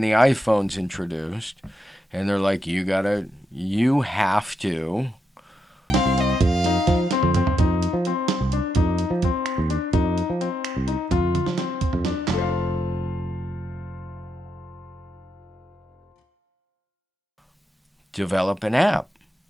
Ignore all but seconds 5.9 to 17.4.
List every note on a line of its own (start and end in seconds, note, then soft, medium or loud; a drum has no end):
5.94 6.11 C4 medium
5.94 6.22 F5 medium
5.94 snare loud
5.94 closed hi-hat medium
6.05 6.33 C2 medium
6.18 6.34 C4 medium
6.18 6.42 D#5 medium
6.18 closed hi-hat medium
6.41 6.77 F2 medium
6.41 7.09 F5 medium
6.41 kick loud
6.41 closed hi-hat medium
6.64 6.99 D#4 medium
6.64 snare soft
6.64 closed hi-hat medium
6.87 7.06 F3 medium
6.87 kick medium
6.87 snare soft
6.87 closed hi-hat medium
7.11 7.29 C4 medium
7.11 snare medium
7.11 closed hi-hat medium
7.23 7.42 F2 medium
7.23 high tom medium
7.34 7.53 C4 medium
7.34 closed hi-hat medium
7.34 mid tom medium
7.47 floor tom medium
7.58 7.86 F2 medium
7.58 7.92 D#4 medium
7.58 kick medium
7.58 closed hi-hat medium
7.82 closed hi-hat medium
7.93 8.12 F3 medium
8.05 8.40 C4 medium
8.05 closed hi-hat soft
8.28 snare medium
8.28 closed hi-hat medium
8.41 8.59 C2 medium
8.52 8.70 D4 medium
8.52 closed hi-hat soft
8.75 9.03 F2 medium
8.75 9.10 D#4 medium
8.75 kick medium
8.75 closed hi-hat medium
8.98 closed hi-hat medium
9.10 9.29 F3 medium
9.22 9.57 C4 medium
9.22 kick medium
9.22 closed hi-hat soft
9.46 finger snap medium
9.46 closed hi-hat medium
9.58 9.76 D#2 medium
9.70 9.87 D4 medium
9.70 closed hi-hat soft
9.93 10.21 F2 medium
9.93 10.27 D#4 medium
9.93 kick medium
9.93 closed hi-hat medium
10.18 closed hi-hat soft
10.30 10.48 F3 medium
10.41 10.74 C4 medium
10.41 closed hi-hat medium
10.65 finger snap medium
10.65 closed hi-hat medium
10.76 10.95 C2 medium
10.88 11.04 D#4 medium
10.88 closed hi-hat medium
11.11 11.39 F2 medium
11.11 11.45 F4 medium
11.11 kick medium
11.11 closed hi-hat medium
11.11 high tom soft
11.35 closed hi-hat medium
11.35 high tom medium
11.46 11.65 F3 medium
11.46 snare soft
11.58 11.91 C4 medium
11.58 snare medium
11.58 closed hi-hat soft
11.81 kick medium
11.81 closed hi-hat medium
11.93 12.12 F2 medium
11.93 floor tom medium
12.05 12.22 D4 medium
12.05 snare medium
12.05 closed hi-hat soft
12.28 16.10 F1 medium
12.28 16.11 F4 soft
12.28 snare medium
12.28 clap medium
12.34 16.13 A4 medium
12.38 16.15 C5 soft
12.38 16.17 F5 medium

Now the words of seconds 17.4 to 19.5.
develop an app.